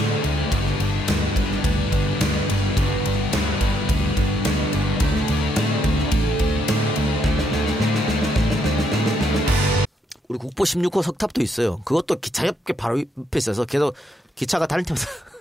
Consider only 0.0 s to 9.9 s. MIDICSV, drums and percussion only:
0, 0, Header, 1, 2, 480
1, 0, Start_track
1, 0, Tempo, 560224
1, 446, Time_signature, 4, 2, 24, 8
1, 8444, End_track
2, 0, Start_track
2, 0, Title_t, "Drums"
2, 205, Note_on_c, 9, 51, 59
2, 291, Note_off_c, 9, 51, 0
2, 444, Note_on_c, 9, 36, 100
2, 446, Note_on_c, 9, 51, 86
2, 530, Note_off_c, 9, 36, 0
2, 532, Note_off_c, 9, 51, 0
2, 569, Note_on_c, 9, 38, 31
2, 654, Note_off_c, 9, 38, 0
2, 686, Note_on_c, 9, 51, 65
2, 772, Note_off_c, 9, 51, 0
2, 924, Note_on_c, 9, 51, 85
2, 929, Note_on_c, 9, 38, 108
2, 1010, Note_off_c, 9, 51, 0
2, 1015, Note_off_c, 9, 38, 0
2, 1166, Note_on_c, 9, 36, 87
2, 1170, Note_on_c, 9, 51, 70
2, 1252, Note_off_c, 9, 36, 0
2, 1256, Note_off_c, 9, 51, 0
2, 1297, Note_on_c, 9, 38, 29
2, 1383, Note_off_c, 9, 38, 0
2, 1407, Note_on_c, 9, 36, 107
2, 1410, Note_on_c, 9, 51, 85
2, 1493, Note_off_c, 9, 36, 0
2, 1495, Note_off_c, 9, 51, 0
2, 1648, Note_on_c, 9, 36, 76
2, 1649, Note_on_c, 9, 51, 66
2, 1733, Note_off_c, 9, 36, 0
2, 1735, Note_off_c, 9, 51, 0
2, 1891, Note_on_c, 9, 51, 92
2, 1896, Note_on_c, 9, 38, 106
2, 1976, Note_off_c, 9, 51, 0
2, 1982, Note_off_c, 9, 38, 0
2, 2138, Note_on_c, 9, 51, 70
2, 2224, Note_off_c, 9, 51, 0
2, 2373, Note_on_c, 9, 36, 110
2, 2376, Note_on_c, 9, 51, 82
2, 2458, Note_off_c, 9, 36, 0
2, 2462, Note_off_c, 9, 51, 0
2, 2618, Note_on_c, 9, 51, 64
2, 2704, Note_off_c, 9, 51, 0
2, 2851, Note_on_c, 9, 51, 88
2, 2856, Note_on_c, 9, 38, 109
2, 2937, Note_off_c, 9, 51, 0
2, 2942, Note_off_c, 9, 38, 0
2, 3090, Note_on_c, 9, 51, 68
2, 3091, Note_on_c, 9, 36, 88
2, 3176, Note_off_c, 9, 51, 0
2, 3177, Note_off_c, 9, 36, 0
2, 3333, Note_on_c, 9, 36, 110
2, 3336, Note_on_c, 9, 51, 90
2, 3419, Note_off_c, 9, 36, 0
2, 3422, Note_off_c, 9, 51, 0
2, 3572, Note_on_c, 9, 36, 78
2, 3572, Note_on_c, 9, 51, 65
2, 3658, Note_off_c, 9, 36, 0
2, 3658, Note_off_c, 9, 51, 0
2, 3811, Note_on_c, 9, 51, 89
2, 3816, Note_on_c, 9, 38, 103
2, 3897, Note_off_c, 9, 51, 0
2, 3902, Note_off_c, 9, 38, 0
2, 4051, Note_on_c, 9, 51, 61
2, 4137, Note_off_c, 9, 51, 0
2, 4284, Note_on_c, 9, 51, 79
2, 4289, Note_on_c, 9, 36, 105
2, 4370, Note_off_c, 9, 51, 0
2, 4374, Note_off_c, 9, 36, 0
2, 4415, Note_on_c, 9, 38, 31
2, 4501, Note_off_c, 9, 38, 0
2, 4525, Note_on_c, 9, 51, 62
2, 4610, Note_off_c, 9, 51, 0
2, 4764, Note_on_c, 9, 51, 83
2, 4769, Note_on_c, 9, 38, 115
2, 4850, Note_off_c, 9, 51, 0
2, 4855, Note_off_c, 9, 38, 0
2, 5004, Note_on_c, 9, 51, 62
2, 5006, Note_on_c, 9, 36, 86
2, 5090, Note_off_c, 9, 51, 0
2, 5091, Note_off_c, 9, 36, 0
2, 5129, Note_on_c, 9, 38, 30
2, 5214, Note_off_c, 9, 38, 0
2, 5239, Note_on_c, 9, 51, 88
2, 5244, Note_on_c, 9, 36, 110
2, 5325, Note_off_c, 9, 51, 0
2, 5330, Note_off_c, 9, 36, 0
2, 5478, Note_on_c, 9, 51, 66
2, 5484, Note_on_c, 9, 36, 71
2, 5563, Note_off_c, 9, 51, 0
2, 5569, Note_off_c, 9, 36, 0
2, 5724, Note_on_c, 9, 51, 94
2, 5730, Note_on_c, 9, 38, 108
2, 5810, Note_off_c, 9, 51, 0
2, 5815, Note_off_c, 9, 38, 0
2, 5961, Note_on_c, 9, 51, 70
2, 6047, Note_off_c, 9, 51, 0
2, 6201, Note_on_c, 9, 38, 57
2, 6203, Note_on_c, 9, 36, 110
2, 6287, Note_off_c, 9, 38, 0
2, 6289, Note_off_c, 9, 36, 0
2, 6324, Note_on_c, 9, 38, 54
2, 6410, Note_off_c, 9, 38, 0
2, 6443, Note_on_c, 9, 38, 59
2, 6529, Note_off_c, 9, 38, 0
2, 6565, Note_on_c, 9, 38, 54
2, 6650, Note_off_c, 9, 38, 0
2, 6687, Note_on_c, 9, 38, 67
2, 6773, Note_off_c, 9, 38, 0
2, 6808, Note_on_c, 9, 38, 61
2, 6894, Note_off_c, 9, 38, 0
2, 6924, Note_on_c, 9, 38, 72
2, 7009, Note_off_c, 9, 38, 0
2, 7046, Note_on_c, 9, 38, 65
2, 7132, Note_off_c, 9, 38, 0
2, 7162, Note_on_c, 9, 36, 100
2, 7164, Note_on_c, 9, 38, 76
2, 7248, Note_off_c, 9, 36, 0
2, 7250, Note_off_c, 9, 38, 0
2, 7286, Note_on_c, 9, 38, 69
2, 7371, Note_off_c, 9, 38, 0
2, 7405, Note_on_c, 9, 38, 79
2, 7491, Note_off_c, 9, 38, 0
2, 7527, Note_on_c, 9, 38, 74
2, 7613, Note_off_c, 9, 38, 0
2, 7640, Note_on_c, 9, 38, 90
2, 7726, Note_off_c, 9, 38, 0
2, 7763, Note_on_c, 9, 38, 83
2, 7848, Note_off_c, 9, 38, 0
2, 7890, Note_on_c, 9, 38, 94
2, 7975, Note_off_c, 9, 38, 0
2, 8008, Note_on_c, 9, 38, 78
2, 8094, Note_off_c, 9, 38, 0
2, 8119, Note_on_c, 9, 49, 116
2, 8119, Note_on_c, 9, 57, 53
2, 8121, Note_on_c, 9, 36, 107
2, 8205, Note_off_c, 9, 49, 0
2, 8205, Note_off_c, 9, 57, 0
2, 8207, Note_off_c, 9, 36, 0
2, 8444, End_track
0, 0, End_of_file